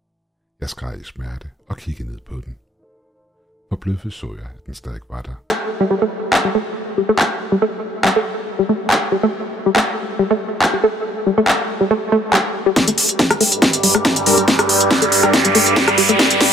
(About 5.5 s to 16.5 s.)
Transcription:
5.80 synth arpeggio sound G3
5.91 synth arpeggio sound G3
6.02 synth arpeggio sound A3
6.33 clap
6.45 synth arpeggio sound G3
6.55 synth arpeggio sound A3
6.98 synth arpeggio sound G3
7.09 synth arpeggio sound A3
7.19 clap
7.52 synth arpeggio sound G3
7.62 synth arpeggio sound A3
8.05 synth arpeggio sound G3, clap
8.16 synth arpeggio sound A3
8.59 synth arpeggio sound G3
8.69 synth arpeggio sound A3
8.91 clap
9.12 synth arpeggio sound G3
9.23 synth arpeggio sound A3
9.66 synth arpeggio sound G3
9.76 synth arpeggio sound A3, clap
10.19 synth arpeggio sound G3
10.31 synth arpeggio sound A3
10.62 clap
10.73 synth arpeggio sound G3
10.84 synth arpeggio sound A3
11.26 synth arpeggio sound G3
11.38 synth arpeggio sound A3
11.48 clap
11.81 synth arpeggio sound G3
11.91 synth arpeggio sound A3
12.12 synth arpeggio sound A3
12.33 synth arpeggio sound G3, clap
12.66 synth arpeggio sound G3
12.76 synth drone G2 G3, synth arpeggio sound G3, kick, snare, closed hi-hat, riser
12.88 synth arpeggio sound A3, closed hi-hat
12.98 open hi-hat
13.09 closed hi-hat
13.19 kick, snare, closed hi-hat
13.31 synth arpeggio sound G3, cross-stick, closed hi-hat
13.41 synth arpeggio sound A3, open hi-hat
13.52 closed hi-hat
13.62 kick, snare, closed hi-hat
13.73 closed hi-hat
13.83 synth arpeggio sound G3, open hi-hat
13.95 synth arpeggio sound A3, cross-stick, closed hi-hat
14.05 kick, snare, closed hi-hat
14.16 closed hi-hat
14.26 synth stab G3 D4 A#4, open hi-hat
14.38 synth arpeggio sound G3, closed hi-hat
14.48 synth arpeggio sound A3, kick, snare, closed hi-hat
14.59 cross-stick, closed hi-hat
14.69 open hi-hat
14.80 closed hi-hat
14.91 synth arpeggio sound G3, kick, snare, closed hi-hat
15.02 synth arpeggio sound A3, closed hi-hat
15.12 open hi-hat
15.23 synth stab G3 D4 A#4, cross-stick, closed hi-hat
15.33 kick, snare, closed hi-hat
15.45 synth arpeggio sound G3, closed hi-hat
15.55 synth arpeggio sound A3, open hi-hat
15.66 closed hi-hat
15.76 kick, snare, closed hi-hat
15.88 cross-stick, closed hi-hat
15.98 synth arpeggio sound G3, open hi-hat
16.09 synth arpeggio sound A3, closed hi-hat
16.19 kick, snare, closed hi-hat
16.30 closed hi-hat
16.41 snare, open hi-hat

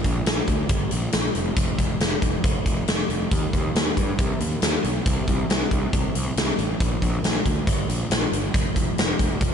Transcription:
0.04 picked electric bass A#1, kick, closed hi-hat
0.26 picked electric bass A#1, snare, closed hi-hat
0.48 picked electric bass D2, kick, closed hi-hat
0.69 picked electric bass G1, kick, closed hi-hat
0.91 picked electric bass A#1, closed hi-hat
1.12 picked electric bass A#1, snare, closed hi-hat
1.35 picked electric bass F1, closed hi-hat
1.56 picked electric bass F1, kick, closed hi-hat
1.78 picked electric bass F1, kick, closed hi-hat
2.00 picked electric bass F1, snare, closed hi-hat
2.22 picked electric bass F1, kick, closed hi-hat
2.44 picked electric bass F1, kick, closed hi-hat
2.66 picked electric bass F1, kick, closed hi-hat
2.87 picked electric bass F1, snare, closed hi-hat
3.09 picked electric bass F1, closed hi-hat
3.32 picked electric bass D#2, kick, closed hi-hat
3.53 picked electric bass D#2, kick, closed hi-hat
3.75 picked electric bass D#2, snare, closed hi-hat
3.97 picked electric bass G2, kick, closed hi-hat
4.19 picked electric bass C2, kick, closed hi-hat
4.40 picked electric bass D#2, closed hi-hat
4.62 picked electric bass D#2, snare, closed hi-hat
4.84 picked electric bass B1, closed hi-hat
5.06 picked electric bass C2, kick, closed hi-hat
5.28 picked electric bass C2, kick, closed hi-hat
5.49 picked electric bass C2, snare, closed hi-hat
5.71 picked electric bass C2, kick, closed hi-hat
5.93 picked electric bass C2, kick, closed hi-hat
6.15 picked electric bass C2, closed hi-hat
6.36 picked electric bass C2, snare, closed hi-hat
6.58 picked electric bass A1, closed hi-hat
6.80 picked electric bass A#1, kick, closed hi-hat
7.02 picked electric bass A#1, kick, closed hi-hat
7.23 picked electric bass A#1, snare, closed hi-hat
7.46 picked electric bass D2, kick, closed hi-hat
7.67 picked electric bass G1, kick, closed hi-hat
7.88 picked electric bass A#1, closed hi-hat
8.10 picked electric bass A#1, snare, closed hi-hat
8.32 picked electric bass G1, closed hi-hat
8.54 picked electric bass F1, kick, closed hi-hat
8.76 picked electric bass F1, kick, closed hi-hat
8.98 picked electric bass F1, snare, closed hi-hat
9.19 picked electric bass F1, kick, closed hi-hat
9.41 picked electric bass F1, kick, closed hi-hat

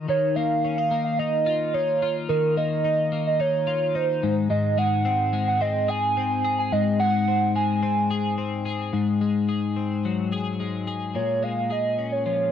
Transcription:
Already playing: clean electric guitar F4
0.09 clean electric guitar D#3, soft synth lead C#5
0.36 clean electric guitar A#3, soft synth lead F5
0.65 clean electric guitar C#4
0.78 clean electric guitar D#4
0.91 clean electric guitar A#3
1.04 soft synth lead F5
1.19 clean electric guitar D#4, soft synth lead D#5
1.46 clean electric guitar F4
1.74 clean electric guitar D#4, soft synth lead C#5
2.02 clean electric guitar F4
2.29 clean electric guitar D#3, soft synth lead A#4
2.57 clean electric guitar A#3, soft synth lead D#5
2.84 clean electric guitar D#4
3.12 clean electric guitar A#3
3.27 soft synth lead D#5
3.40 clean electric guitar D#4, soft synth lead C#5
3.67 clean electric guitar F4
3.95 clean electric guitar D#4, soft synth lead C5
4.23 clean electric guitar G#2
4.50 clean electric guitar G#2, soft synth lead D#5
4.78 clean electric guitar G#3, soft synth lead F#5
5.05 clean electric guitar C4
5.33 clean electric guitar G#3
5.48 soft synth lead F#5
5.61 clean electric guitar C4, soft synth lead D#5
5.88 clean electric guitar G#4, soft synth lead G#5
6.17 clean electric guitar C4
6.45 clean electric guitar G#4
6.59 soft synth lead G#5
6.72 clean electric guitar G#2, soft synth lead D#5
7.00 clean electric guitar G#3, soft synth lead F#5
7.28 clean electric guitar C4
7.56 clean electric guitar G#3, soft synth lead G#5
7.83 clean electric guitar C4
8.11 clean electric guitar G#4
8.38 clean electric guitar C4
8.66 clean electric guitar G#4
8.93 clean electric guitar G#2
9.21 clean electric guitar G#3
9.49 clean electric guitar G#4
9.77 clean electric guitar C4
10.05 clean electric guitar F#3
10.32 clean electric guitar G#4
10.60 clean electric guitar G#3
10.87 clean electric guitar G#4
11.15 clean electric guitar A#2, soft synth lead C#5
11.42 clean electric guitar G#3, soft synth lead F5
11.70 clean electric guitar G#4, soft synth lead D#5
11.98 clean electric guitar C#4
12.12 soft synth lead C#5
12.26 clean electric guitar F3, soft synth lead C#5

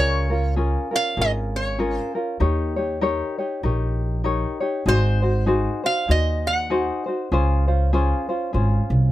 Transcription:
Already playing: upright bass C#2, ukulele C#4 F4 G#4 A#4, resonator guitar played with a steel bar C#5
0.30 ukulele C#4 F4 A#4
0.56 ukulele C#4 F4 G#4 A#4
0.91 ukulele C#4 F4 A#4
0.96 resonator guitar played with a steel bar F5
1.17 upright bass G#1, ukulele C#4 F4 G#4 A#4
1.21 resonator guitar played with a steel bar D#5
1.56 resonator guitar played with a steel bar C#5
1.79 ukulele C#4 F4 G#4 A#4
1.96 resonator guitar played with a steel bar C5
2.15 ukulele C#4 F4 A#4
2.40 upright bass D#2, ukulele D#4 G4 A#4 C#5
2.76 ukulele D#4 G4 C#5
3.01 ukulele D#4 G4 A#4 C#5
3.38 ukulele D#4 G4 C#5
3.63 upright bass A#1, ukulele D#4 G4 A#4 C#5
4.24 ukulele D#4 G4 A#4 C#5
4.60 ukulele D#4 G4 C#5
4.86 upright bass G#1, ukulele D#4 F#4 G#4 C5, resonator guitar played with a steel bar C5
5.22 ukulele D#4 F#4 C5
5.46 ukulele D#4 F#4 G#4 C5
5.84 ukulele D#4 F#4 C5, resonator guitar played with a steel bar F5
6.08 upright bass D#2, ukulele D#4 F#4 G#4 C5, resonator guitar played with a steel bar D#5
6.47 resonator guitar played with a steel bar F#5
6.70 ukulele D#4 F#4 G#4 C5
7.06 ukulele D#4 F#4 C5
7.32 upright bass C#2, ukulele C#4 F4 G#4 C5
7.68 ukulele C#4 F4 C5
7.93 ukulele C#4 F4 G#4 C5
8.29 ukulele C#4 F4 C5
8.53 upright bass G#1, ukulele C#4 F4 G#4 C5
8.90 upright bass C2

